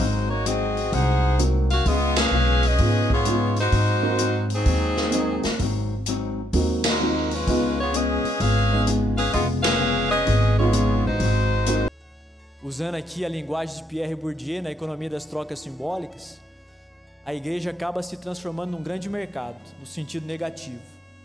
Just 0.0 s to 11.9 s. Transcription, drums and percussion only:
0, 0, Header, 1, 2, 480
1, 0, Start_track
1, 0, Tempo, 467290
1, 1915, Time_signature, 4, 2, 24, 8
1, 12204, End_track
2, 0, Start_track
2, 0, Title_t, "Drums"
2, 0, Note_on_c, 9, 36, 34
2, 99, Note_off_c, 9, 36, 0
2, 472, Note_on_c, 9, 42, 56
2, 575, Note_off_c, 9, 42, 0
2, 790, Note_on_c, 9, 46, 31
2, 893, Note_off_c, 9, 46, 0
2, 953, Note_on_c, 9, 46, 45
2, 955, Note_on_c, 9, 36, 32
2, 1056, Note_off_c, 9, 46, 0
2, 1058, Note_off_c, 9, 36, 0
2, 1430, Note_on_c, 9, 42, 48
2, 1533, Note_off_c, 9, 42, 0
2, 1749, Note_on_c, 9, 46, 35
2, 1851, Note_off_c, 9, 46, 0
2, 1908, Note_on_c, 9, 46, 43
2, 1912, Note_on_c, 9, 36, 33
2, 2010, Note_off_c, 9, 46, 0
2, 2014, Note_off_c, 9, 36, 0
2, 2222, Note_on_c, 9, 51, 58
2, 2227, Note_on_c, 9, 38, 76
2, 2325, Note_off_c, 9, 51, 0
2, 2330, Note_off_c, 9, 38, 0
2, 2700, Note_on_c, 9, 46, 36
2, 2803, Note_off_c, 9, 46, 0
2, 2859, Note_on_c, 9, 46, 46
2, 2867, Note_on_c, 9, 36, 32
2, 2962, Note_off_c, 9, 46, 0
2, 2970, Note_off_c, 9, 36, 0
2, 3185, Note_on_c, 9, 36, 44
2, 3288, Note_off_c, 9, 36, 0
2, 3340, Note_on_c, 9, 42, 52
2, 3443, Note_off_c, 9, 42, 0
2, 3660, Note_on_c, 9, 46, 36
2, 3763, Note_off_c, 9, 46, 0
2, 3822, Note_on_c, 9, 46, 42
2, 3825, Note_on_c, 9, 36, 31
2, 3925, Note_off_c, 9, 46, 0
2, 3928, Note_off_c, 9, 36, 0
2, 4299, Note_on_c, 9, 42, 54
2, 4402, Note_off_c, 9, 42, 0
2, 4622, Note_on_c, 9, 46, 37
2, 4724, Note_off_c, 9, 46, 0
2, 4783, Note_on_c, 9, 46, 45
2, 4787, Note_on_c, 9, 36, 36
2, 4886, Note_off_c, 9, 46, 0
2, 4890, Note_off_c, 9, 36, 0
2, 5102, Note_on_c, 9, 38, 44
2, 5205, Note_off_c, 9, 38, 0
2, 5259, Note_on_c, 9, 42, 53
2, 5362, Note_off_c, 9, 42, 0
2, 5581, Note_on_c, 9, 46, 32
2, 5586, Note_on_c, 9, 38, 49
2, 5683, Note_off_c, 9, 46, 0
2, 5688, Note_off_c, 9, 38, 0
2, 5746, Note_on_c, 9, 46, 43
2, 5752, Note_on_c, 9, 36, 31
2, 5849, Note_off_c, 9, 46, 0
2, 5855, Note_off_c, 9, 36, 0
2, 6225, Note_on_c, 9, 42, 50
2, 6328, Note_off_c, 9, 42, 0
2, 6709, Note_on_c, 9, 46, 45
2, 6715, Note_on_c, 9, 36, 34
2, 6812, Note_off_c, 9, 46, 0
2, 6818, Note_off_c, 9, 36, 0
2, 7024, Note_on_c, 9, 51, 60
2, 7029, Note_on_c, 9, 38, 71
2, 7127, Note_off_c, 9, 51, 0
2, 7132, Note_off_c, 9, 38, 0
2, 7511, Note_on_c, 9, 46, 38
2, 7614, Note_off_c, 9, 46, 0
2, 7675, Note_on_c, 9, 46, 43
2, 7677, Note_on_c, 9, 36, 31
2, 7778, Note_off_c, 9, 46, 0
2, 7780, Note_off_c, 9, 36, 0
2, 8156, Note_on_c, 9, 42, 52
2, 8259, Note_off_c, 9, 42, 0
2, 8475, Note_on_c, 9, 46, 33
2, 8578, Note_off_c, 9, 46, 0
2, 8630, Note_on_c, 9, 46, 46
2, 8636, Note_on_c, 9, 36, 32
2, 8733, Note_off_c, 9, 46, 0
2, 8739, Note_off_c, 9, 36, 0
2, 9111, Note_on_c, 9, 42, 57
2, 9214, Note_off_c, 9, 42, 0
2, 9429, Note_on_c, 9, 46, 37
2, 9531, Note_off_c, 9, 46, 0
2, 9587, Note_on_c, 9, 46, 39
2, 9595, Note_on_c, 9, 36, 30
2, 9690, Note_off_c, 9, 46, 0
2, 9698, Note_off_c, 9, 36, 0
2, 9904, Note_on_c, 9, 51, 61
2, 9909, Note_on_c, 9, 38, 72
2, 10006, Note_off_c, 9, 51, 0
2, 10011, Note_off_c, 9, 38, 0
2, 10545, Note_on_c, 9, 46, 45
2, 10553, Note_on_c, 9, 36, 31
2, 10648, Note_off_c, 9, 46, 0
2, 10655, Note_off_c, 9, 36, 0
2, 11023, Note_on_c, 9, 42, 54
2, 11126, Note_off_c, 9, 42, 0
2, 11503, Note_on_c, 9, 46, 48
2, 11510, Note_on_c, 9, 36, 31
2, 11606, Note_off_c, 9, 46, 0
2, 11612, Note_off_c, 9, 36, 0
2, 11981, Note_on_c, 9, 42, 57
2, 12084, Note_off_c, 9, 42, 0
2, 12204, End_track
0, 0, End_of_file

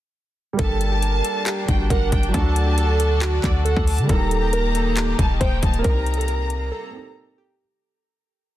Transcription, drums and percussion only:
0, 0, Header, 1, 2, 480
1, 0, Start_track
1, 0, Key_signature, -2, "minor"
1, 0, Tempo, 437956
1, 647, Time_signature, 4, 2, 24, 8
1, 9382, End_track
2, 0, Start_track
2, 0, Title_t, "Drums"
2, 645, Note_on_c, 9, 42, 82
2, 646, Note_on_c, 9, 36, 122
2, 754, Note_off_c, 9, 42, 0
2, 756, Note_off_c, 9, 36, 0
2, 886, Note_on_c, 9, 42, 81
2, 995, Note_off_c, 9, 42, 0
2, 1124, Note_on_c, 9, 42, 88
2, 1233, Note_off_c, 9, 42, 0
2, 1365, Note_on_c, 9, 42, 85
2, 1475, Note_off_c, 9, 42, 0
2, 1604, Note_on_c, 9, 42, 86
2, 1606, Note_on_c, 9, 39, 124
2, 1714, Note_off_c, 9, 42, 0
2, 1716, Note_off_c, 9, 39, 0
2, 1846, Note_on_c, 9, 36, 99
2, 1847, Note_on_c, 9, 42, 88
2, 1955, Note_off_c, 9, 36, 0
2, 1957, Note_off_c, 9, 42, 0
2, 2085, Note_on_c, 9, 36, 97
2, 2087, Note_on_c, 9, 42, 82
2, 2195, Note_off_c, 9, 36, 0
2, 2197, Note_off_c, 9, 42, 0
2, 2326, Note_on_c, 9, 36, 97
2, 2326, Note_on_c, 9, 42, 78
2, 2436, Note_off_c, 9, 36, 0
2, 2436, Note_off_c, 9, 42, 0
2, 2446, Note_on_c, 9, 42, 47
2, 2556, Note_off_c, 9, 42, 0
2, 2566, Note_on_c, 9, 42, 81
2, 2567, Note_on_c, 9, 36, 124
2, 2675, Note_off_c, 9, 42, 0
2, 2676, Note_off_c, 9, 36, 0
2, 2807, Note_on_c, 9, 42, 80
2, 2916, Note_off_c, 9, 42, 0
2, 3044, Note_on_c, 9, 42, 89
2, 3154, Note_off_c, 9, 42, 0
2, 3286, Note_on_c, 9, 42, 86
2, 3395, Note_off_c, 9, 42, 0
2, 3525, Note_on_c, 9, 42, 85
2, 3527, Note_on_c, 9, 39, 120
2, 3634, Note_off_c, 9, 42, 0
2, 3636, Note_off_c, 9, 39, 0
2, 3767, Note_on_c, 9, 36, 99
2, 3767, Note_on_c, 9, 39, 72
2, 3768, Note_on_c, 9, 42, 86
2, 3876, Note_off_c, 9, 36, 0
2, 3876, Note_off_c, 9, 39, 0
2, 3878, Note_off_c, 9, 42, 0
2, 4008, Note_on_c, 9, 42, 80
2, 4117, Note_off_c, 9, 42, 0
2, 4127, Note_on_c, 9, 36, 99
2, 4236, Note_off_c, 9, 36, 0
2, 4247, Note_on_c, 9, 42, 79
2, 4250, Note_on_c, 9, 46, 85
2, 4356, Note_off_c, 9, 42, 0
2, 4359, Note_off_c, 9, 46, 0
2, 4366, Note_on_c, 9, 42, 47
2, 4476, Note_off_c, 9, 42, 0
2, 4486, Note_on_c, 9, 42, 82
2, 4487, Note_on_c, 9, 36, 124
2, 4595, Note_off_c, 9, 42, 0
2, 4596, Note_off_c, 9, 36, 0
2, 4727, Note_on_c, 9, 42, 79
2, 4836, Note_off_c, 9, 42, 0
2, 4965, Note_on_c, 9, 42, 89
2, 5074, Note_off_c, 9, 42, 0
2, 5206, Note_on_c, 9, 42, 86
2, 5315, Note_off_c, 9, 42, 0
2, 5444, Note_on_c, 9, 42, 86
2, 5447, Note_on_c, 9, 39, 117
2, 5554, Note_off_c, 9, 42, 0
2, 5556, Note_off_c, 9, 39, 0
2, 5687, Note_on_c, 9, 36, 100
2, 5688, Note_on_c, 9, 42, 90
2, 5796, Note_off_c, 9, 36, 0
2, 5798, Note_off_c, 9, 42, 0
2, 5926, Note_on_c, 9, 36, 99
2, 5927, Note_on_c, 9, 42, 82
2, 6036, Note_off_c, 9, 36, 0
2, 6037, Note_off_c, 9, 42, 0
2, 6167, Note_on_c, 9, 36, 96
2, 6167, Note_on_c, 9, 42, 83
2, 6276, Note_off_c, 9, 42, 0
2, 6277, Note_off_c, 9, 36, 0
2, 6287, Note_on_c, 9, 42, 46
2, 6396, Note_off_c, 9, 42, 0
2, 6405, Note_on_c, 9, 42, 80
2, 6407, Note_on_c, 9, 36, 124
2, 6515, Note_off_c, 9, 42, 0
2, 6516, Note_off_c, 9, 36, 0
2, 6647, Note_on_c, 9, 42, 47
2, 6726, Note_off_c, 9, 42, 0
2, 6726, Note_on_c, 9, 42, 66
2, 6806, Note_off_c, 9, 42, 0
2, 6806, Note_on_c, 9, 42, 80
2, 6883, Note_off_c, 9, 42, 0
2, 6883, Note_on_c, 9, 42, 89
2, 6993, Note_off_c, 9, 42, 0
2, 7125, Note_on_c, 9, 42, 83
2, 7235, Note_off_c, 9, 42, 0
2, 9382, End_track
0, 0, End_of_file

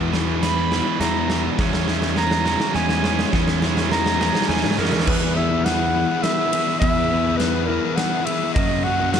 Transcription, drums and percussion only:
0, 0, Header, 1, 2, 480
1, 0, Start_track
1, 0, Tempo, 580833
1, 1311, Time_signature, 3, 2, 24, 8
1, 7595, End_track
2, 0, Start_track
2, 0, Title_t, "Drums"
2, 112, Note_on_c, 9, 38, 92
2, 194, Note_off_c, 9, 38, 0
2, 354, Note_on_c, 9, 38, 91
2, 354, Note_on_c, 9, 42, 74
2, 437, Note_off_c, 9, 38, 0
2, 437, Note_off_c, 9, 42, 0
2, 594, Note_on_c, 9, 38, 95
2, 676, Note_off_c, 9, 38, 0
2, 832, Note_on_c, 9, 38, 84
2, 832, Note_on_c, 9, 42, 70
2, 915, Note_off_c, 9, 38, 0
2, 915, Note_off_c, 9, 42, 0
2, 1072, Note_on_c, 9, 38, 102
2, 1155, Note_off_c, 9, 38, 0
2, 1312, Note_on_c, 9, 36, 111
2, 1312, Note_on_c, 9, 38, 94
2, 1395, Note_off_c, 9, 36, 0
2, 1395, Note_off_c, 9, 38, 0
2, 1431, Note_on_c, 9, 38, 102
2, 1514, Note_off_c, 9, 38, 0
2, 1552, Note_on_c, 9, 38, 102
2, 1635, Note_off_c, 9, 38, 0
2, 1669, Note_on_c, 9, 38, 95
2, 1752, Note_off_c, 9, 38, 0
2, 1788, Note_on_c, 9, 38, 85
2, 1871, Note_off_c, 9, 38, 0
2, 1911, Note_on_c, 9, 38, 103
2, 1994, Note_off_c, 9, 38, 0
2, 2031, Note_on_c, 9, 38, 110
2, 2113, Note_off_c, 9, 38, 0
2, 2148, Note_on_c, 9, 38, 100
2, 2231, Note_off_c, 9, 38, 0
2, 2267, Note_on_c, 9, 38, 95
2, 2350, Note_off_c, 9, 38, 0
2, 2390, Note_on_c, 9, 38, 104
2, 2472, Note_off_c, 9, 38, 0
2, 2512, Note_on_c, 9, 38, 104
2, 2595, Note_off_c, 9, 38, 0
2, 2636, Note_on_c, 9, 38, 112
2, 2718, Note_off_c, 9, 38, 0
2, 2753, Note_on_c, 9, 36, 106
2, 2753, Note_on_c, 9, 38, 104
2, 2836, Note_off_c, 9, 36, 0
2, 2836, Note_off_c, 9, 38, 0
2, 2873, Note_on_c, 9, 38, 111
2, 2956, Note_off_c, 9, 38, 0
2, 2994, Note_on_c, 9, 38, 119
2, 3076, Note_off_c, 9, 38, 0
2, 3115, Note_on_c, 9, 38, 102
2, 3198, Note_off_c, 9, 38, 0
2, 3235, Note_on_c, 9, 38, 107
2, 3318, Note_off_c, 9, 38, 0
2, 3355, Note_on_c, 9, 38, 115
2, 3438, Note_off_c, 9, 38, 0
2, 3479, Note_on_c, 9, 38, 117
2, 3562, Note_off_c, 9, 38, 0
2, 3596, Note_on_c, 9, 38, 117
2, 3655, Note_off_c, 9, 38, 0
2, 3655, Note_on_c, 9, 38, 105
2, 3717, Note_off_c, 9, 38, 0
2, 3717, Note_on_c, 9, 38, 105
2, 3773, Note_off_c, 9, 38, 0
2, 3773, Note_on_c, 9, 38, 106
2, 3834, Note_off_c, 9, 38, 0
2, 3834, Note_on_c, 9, 38, 107
2, 3892, Note_off_c, 9, 38, 0
2, 3892, Note_on_c, 9, 38, 116
2, 3950, Note_off_c, 9, 38, 0
2, 3950, Note_on_c, 9, 38, 111
2, 4008, Note_off_c, 9, 38, 0
2, 4008, Note_on_c, 9, 38, 119
2, 4071, Note_off_c, 9, 38, 0
2, 4071, Note_on_c, 9, 38, 127
2, 4128, Note_off_c, 9, 38, 0
2, 4128, Note_on_c, 9, 38, 120
2, 4192, Note_on_c, 9, 49, 124
2, 4193, Note_on_c, 9, 36, 118
2, 4211, Note_off_c, 9, 38, 0
2, 4275, Note_off_c, 9, 49, 0
2, 4276, Note_off_c, 9, 36, 0
2, 4676, Note_on_c, 9, 38, 86
2, 4676, Note_on_c, 9, 51, 78
2, 4759, Note_off_c, 9, 38, 0
2, 4759, Note_off_c, 9, 51, 0
2, 5153, Note_on_c, 9, 38, 85
2, 5153, Note_on_c, 9, 51, 79
2, 5235, Note_off_c, 9, 38, 0
2, 5235, Note_off_c, 9, 51, 0
2, 5395, Note_on_c, 9, 51, 83
2, 5478, Note_off_c, 9, 51, 0
2, 5634, Note_on_c, 9, 36, 116
2, 5635, Note_on_c, 9, 51, 81
2, 5716, Note_off_c, 9, 36, 0
2, 5718, Note_off_c, 9, 51, 0
2, 6113, Note_on_c, 9, 38, 77
2, 6113, Note_on_c, 9, 51, 74
2, 6196, Note_off_c, 9, 38, 0
2, 6196, Note_off_c, 9, 51, 0
2, 6591, Note_on_c, 9, 38, 86
2, 6591, Note_on_c, 9, 51, 79
2, 6673, Note_off_c, 9, 38, 0
2, 6673, Note_off_c, 9, 51, 0
2, 6831, Note_on_c, 9, 51, 85
2, 6914, Note_off_c, 9, 51, 0
2, 7074, Note_on_c, 9, 36, 117
2, 7075, Note_on_c, 9, 51, 86
2, 7156, Note_off_c, 9, 36, 0
2, 7158, Note_off_c, 9, 51, 0
2, 7552, Note_on_c, 9, 38, 88
2, 7552, Note_on_c, 9, 51, 81
2, 7595, Note_off_c, 9, 38, 0
2, 7595, Note_off_c, 9, 51, 0
2, 7595, End_track
0, 0, End_of_file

